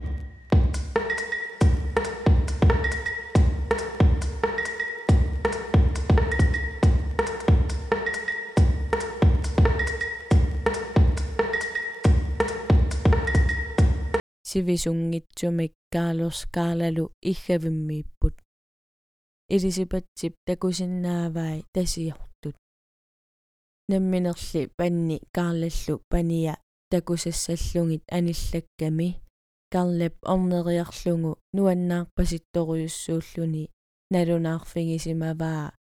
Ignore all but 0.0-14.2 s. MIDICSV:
0, 0, Header, 1, 2, 480
1, 0, Start_track
1, 0, Tempo, 434783
1, 578, Time_signature, 4, 2, 24, 8
1, 15677, End_track
2, 0, Start_track
2, 0, Title_t, "Drums"
2, 578, Note_on_c, 9, 36, 118
2, 688, Note_off_c, 9, 36, 0
2, 820, Note_on_c, 9, 42, 61
2, 820, Note_on_c, 9, 69, 75
2, 930, Note_off_c, 9, 42, 0
2, 930, Note_off_c, 9, 69, 0
2, 1056, Note_on_c, 9, 37, 107
2, 1167, Note_off_c, 9, 37, 0
2, 1211, Note_on_c, 9, 75, 67
2, 1302, Note_on_c, 9, 42, 54
2, 1302, Note_on_c, 9, 69, 69
2, 1321, Note_off_c, 9, 75, 0
2, 1412, Note_off_c, 9, 42, 0
2, 1412, Note_off_c, 9, 69, 0
2, 1457, Note_on_c, 9, 75, 53
2, 1567, Note_off_c, 9, 75, 0
2, 1777, Note_on_c, 9, 42, 56
2, 1777, Note_on_c, 9, 69, 73
2, 1779, Note_on_c, 9, 36, 99
2, 1888, Note_off_c, 9, 42, 0
2, 1888, Note_off_c, 9, 69, 0
2, 1890, Note_off_c, 9, 36, 0
2, 2171, Note_on_c, 9, 37, 110
2, 2171, Note_on_c, 9, 42, 34
2, 2260, Note_off_c, 9, 42, 0
2, 2260, Note_on_c, 9, 42, 58
2, 2260, Note_on_c, 9, 69, 74
2, 2281, Note_off_c, 9, 37, 0
2, 2370, Note_off_c, 9, 42, 0
2, 2370, Note_off_c, 9, 69, 0
2, 2500, Note_on_c, 9, 36, 121
2, 2611, Note_off_c, 9, 36, 0
2, 2740, Note_on_c, 9, 42, 61
2, 2740, Note_on_c, 9, 69, 72
2, 2850, Note_off_c, 9, 42, 0
2, 2850, Note_off_c, 9, 69, 0
2, 2895, Note_on_c, 9, 36, 112
2, 2977, Note_on_c, 9, 37, 108
2, 3005, Note_off_c, 9, 36, 0
2, 3088, Note_off_c, 9, 37, 0
2, 3136, Note_on_c, 9, 75, 66
2, 3219, Note_on_c, 9, 42, 53
2, 3219, Note_on_c, 9, 69, 65
2, 3246, Note_off_c, 9, 75, 0
2, 3329, Note_off_c, 9, 42, 0
2, 3329, Note_off_c, 9, 69, 0
2, 3376, Note_on_c, 9, 69, 39
2, 3376, Note_on_c, 9, 75, 51
2, 3487, Note_off_c, 9, 69, 0
2, 3487, Note_off_c, 9, 75, 0
2, 3700, Note_on_c, 9, 36, 109
2, 3704, Note_on_c, 9, 42, 59
2, 3704, Note_on_c, 9, 69, 66
2, 3810, Note_off_c, 9, 36, 0
2, 3815, Note_off_c, 9, 42, 0
2, 3815, Note_off_c, 9, 69, 0
2, 4095, Note_on_c, 9, 37, 116
2, 4095, Note_on_c, 9, 42, 34
2, 4180, Note_off_c, 9, 42, 0
2, 4180, Note_on_c, 9, 42, 60
2, 4180, Note_on_c, 9, 69, 70
2, 4205, Note_off_c, 9, 37, 0
2, 4290, Note_off_c, 9, 42, 0
2, 4290, Note_off_c, 9, 69, 0
2, 4419, Note_on_c, 9, 36, 121
2, 4530, Note_off_c, 9, 36, 0
2, 4657, Note_on_c, 9, 42, 60
2, 4657, Note_on_c, 9, 69, 75
2, 4768, Note_off_c, 9, 42, 0
2, 4768, Note_off_c, 9, 69, 0
2, 4896, Note_on_c, 9, 37, 109
2, 5006, Note_off_c, 9, 37, 0
2, 5056, Note_on_c, 9, 75, 63
2, 5137, Note_on_c, 9, 42, 53
2, 5137, Note_on_c, 9, 69, 66
2, 5166, Note_off_c, 9, 75, 0
2, 5247, Note_off_c, 9, 42, 0
2, 5247, Note_off_c, 9, 69, 0
2, 5294, Note_on_c, 9, 75, 51
2, 5404, Note_off_c, 9, 75, 0
2, 5616, Note_on_c, 9, 36, 109
2, 5620, Note_on_c, 9, 42, 55
2, 5620, Note_on_c, 9, 69, 66
2, 5727, Note_off_c, 9, 36, 0
2, 5731, Note_off_c, 9, 42, 0
2, 5731, Note_off_c, 9, 69, 0
2, 6015, Note_on_c, 9, 37, 115
2, 6015, Note_on_c, 9, 42, 34
2, 6100, Note_off_c, 9, 42, 0
2, 6100, Note_on_c, 9, 42, 58
2, 6100, Note_on_c, 9, 69, 70
2, 6125, Note_off_c, 9, 37, 0
2, 6211, Note_off_c, 9, 42, 0
2, 6211, Note_off_c, 9, 69, 0
2, 6337, Note_on_c, 9, 36, 117
2, 6447, Note_off_c, 9, 36, 0
2, 6576, Note_on_c, 9, 42, 57
2, 6576, Note_on_c, 9, 69, 74
2, 6686, Note_off_c, 9, 42, 0
2, 6686, Note_off_c, 9, 69, 0
2, 6730, Note_on_c, 9, 36, 109
2, 6817, Note_on_c, 9, 37, 109
2, 6840, Note_off_c, 9, 36, 0
2, 6928, Note_off_c, 9, 37, 0
2, 6972, Note_on_c, 9, 42, 30
2, 6972, Note_on_c, 9, 75, 61
2, 7057, Note_on_c, 9, 36, 63
2, 7062, Note_off_c, 9, 42, 0
2, 7062, Note_on_c, 9, 42, 50
2, 7062, Note_on_c, 9, 69, 67
2, 7082, Note_off_c, 9, 75, 0
2, 7168, Note_off_c, 9, 36, 0
2, 7172, Note_off_c, 9, 42, 0
2, 7172, Note_off_c, 9, 69, 0
2, 7218, Note_on_c, 9, 69, 40
2, 7218, Note_on_c, 9, 75, 51
2, 7328, Note_off_c, 9, 69, 0
2, 7328, Note_off_c, 9, 75, 0
2, 7537, Note_on_c, 9, 36, 110
2, 7544, Note_on_c, 9, 42, 54
2, 7544, Note_on_c, 9, 69, 70
2, 7648, Note_off_c, 9, 36, 0
2, 7654, Note_off_c, 9, 42, 0
2, 7654, Note_off_c, 9, 69, 0
2, 7937, Note_on_c, 9, 37, 117
2, 7937, Note_on_c, 9, 42, 32
2, 8023, Note_off_c, 9, 42, 0
2, 8023, Note_on_c, 9, 42, 56
2, 8023, Note_on_c, 9, 69, 70
2, 8048, Note_off_c, 9, 37, 0
2, 8134, Note_off_c, 9, 42, 0
2, 8134, Note_off_c, 9, 69, 0
2, 8174, Note_on_c, 9, 42, 30
2, 8260, Note_on_c, 9, 36, 113
2, 8285, Note_off_c, 9, 42, 0
2, 8371, Note_off_c, 9, 36, 0
2, 8498, Note_on_c, 9, 42, 56
2, 8498, Note_on_c, 9, 69, 79
2, 8608, Note_off_c, 9, 42, 0
2, 8608, Note_off_c, 9, 69, 0
2, 8740, Note_on_c, 9, 37, 107
2, 8851, Note_off_c, 9, 37, 0
2, 8902, Note_on_c, 9, 75, 61
2, 8986, Note_on_c, 9, 42, 53
2, 8986, Note_on_c, 9, 69, 72
2, 9012, Note_off_c, 9, 75, 0
2, 9097, Note_off_c, 9, 42, 0
2, 9097, Note_off_c, 9, 69, 0
2, 9140, Note_on_c, 9, 75, 51
2, 9250, Note_off_c, 9, 75, 0
2, 9461, Note_on_c, 9, 36, 102
2, 9464, Note_on_c, 9, 42, 51
2, 9464, Note_on_c, 9, 69, 71
2, 9571, Note_off_c, 9, 36, 0
2, 9574, Note_off_c, 9, 42, 0
2, 9574, Note_off_c, 9, 69, 0
2, 9857, Note_on_c, 9, 37, 108
2, 9857, Note_on_c, 9, 42, 32
2, 9941, Note_off_c, 9, 42, 0
2, 9941, Note_on_c, 9, 42, 55
2, 9941, Note_on_c, 9, 69, 77
2, 9968, Note_off_c, 9, 37, 0
2, 10052, Note_off_c, 9, 42, 0
2, 10052, Note_off_c, 9, 69, 0
2, 10181, Note_on_c, 9, 36, 114
2, 10291, Note_off_c, 9, 36, 0
2, 10426, Note_on_c, 9, 42, 54
2, 10426, Note_on_c, 9, 69, 79
2, 10536, Note_off_c, 9, 42, 0
2, 10536, Note_off_c, 9, 69, 0
2, 10576, Note_on_c, 9, 36, 102
2, 10657, Note_on_c, 9, 37, 102
2, 10687, Note_off_c, 9, 36, 0
2, 10768, Note_off_c, 9, 37, 0
2, 10811, Note_on_c, 9, 75, 65
2, 10898, Note_on_c, 9, 42, 51
2, 10898, Note_on_c, 9, 69, 76
2, 10922, Note_off_c, 9, 75, 0
2, 11009, Note_off_c, 9, 42, 0
2, 11009, Note_off_c, 9, 69, 0
2, 11049, Note_on_c, 9, 69, 43
2, 11049, Note_on_c, 9, 75, 50
2, 11159, Note_off_c, 9, 69, 0
2, 11159, Note_off_c, 9, 75, 0
2, 11382, Note_on_c, 9, 42, 53
2, 11382, Note_on_c, 9, 69, 73
2, 11383, Note_on_c, 9, 36, 101
2, 11493, Note_off_c, 9, 36, 0
2, 11493, Note_off_c, 9, 42, 0
2, 11493, Note_off_c, 9, 69, 0
2, 11772, Note_on_c, 9, 37, 110
2, 11772, Note_on_c, 9, 42, 31
2, 11858, Note_off_c, 9, 42, 0
2, 11858, Note_on_c, 9, 42, 55
2, 11858, Note_on_c, 9, 69, 79
2, 11882, Note_off_c, 9, 37, 0
2, 11969, Note_off_c, 9, 42, 0
2, 11969, Note_off_c, 9, 69, 0
2, 12103, Note_on_c, 9, 36, 114
2, 12214, Note_off_c, 9, 36, 0
2, 12338, Note_on_c, 9, 42, 58
2, 12338, Note_on_c, 9, 69, 82
2, 12448, Note_off_c, 9, 42, 0
2, 12448, Note_off_c, 9, 69, 0
2, 12577, Note_on_c, 9, 37, 103
2, 12687, Note_off_c, 9, 37, 0
2, 12734, Note_on_c, 9, 75, 66
2, 12817, Note_on_c, 9, 42, 53
2, 12817, Note_on_c, 9, 69, 74
2, 12844, Note_off_c, 9, 75, 0
2, 12927, Note_off_c, 9, 42, 0
2, 12927, Note_off_c, 9, 69, 0
2, 12975, Note_on_c, 9, 75, 52
2, 13085, Note_off_c, 9, 75, 0
2, 13295, Note_on_c, 9, 42, 53
2, 13295, Note_on_c, 9, 69, 79
2, 13302, Note_on_c, 9, 36, 101
2, 13405, Note_off_c, 9, 42, 0
2, 13405, Note_off_c, 9, 69, 0
2, 13412, Note_off_c, 9, 36, 0
2, 13690, Note_on_c, 9, 37, 113
2, 13690, Note_on_c, 9, 42, 33
2, 13780, Note_off_c, 9, 42, 0
2, 13780, Note_on_c, 9, 42, 55
2, 13780, Note_on_c, 9, 69, 77
2, 13801, Note_off_c, 9, 37, 0
2, 13890, Note_off_c, 9, 42, 0
2, 13890, Note_off_c, 9, 69, 0
2, 14019, Note_on_c, 9, 36, 111
2, 14129, Note_off_c, 9, 36, 0
2, 14257, Note_on_c, 9, 42, 62
2, 14257, Note_on_c, 9, 69, 82
2, 14367, Note_off_c, 9, 42, 0
2, 14367, Note_off_c, 9, 69, 0
2, 14412, Note_on_c, 9, 36, 104
2, 14492, Note_on_c, 9, 37, 108
2, 14523, Note_off_c, 9, 36, 0
2, 14602, Note_off_c, 9, 37, 0
2, 14653, Note_on_c, 9, 42, 31
2, 14653, Note_on_c, 9, 75, 65
2, 14735, Note_off_c, 9, 42, 0
2, 14735, Note_on_c, 9, 36, 59
2, 14735, Note_on_c, 9, 42, 56
2, 14735, Note_on_c, 9, 69, 72
2, 14764, Note_off_c, 9, 75, 0
2, 14845, Note_off_c, 9, 36, 0
2, 14845, Note_off_c, 9, 42, 0
2, 14845, Note_off_c, 9, 69, 0
2, 14891, Note_on_c, 9, 69, 44
2, 14891, Note_on_c, 9, 75, 56
2, 15002, Note_off_c, 9, 69, 0
2, 15002, Note_off_c, 9, 75, 0
2, 15215, Note_on_c, 9, 36, 100
2, 15219, Note_on_c, 9, 42, 58
2, 15219, Note_on_c, 9, 69, 77
2, 15326, Note_off_c, 9, 36, 0
2, 15329, Note_off_c, 9, 42, 0
2, 15329, Note_off_c, 9, 69, 0
2, 15612, Note_on_c, 9, 37, 108
2, 15612, Note_on_c, 9, 42, 34
2, 15677, Note_off_c, 9, 37, 0
2, 15677, Note_off_c, 9, 42, 0
2, 15677, End_track
0, 0, End_of_file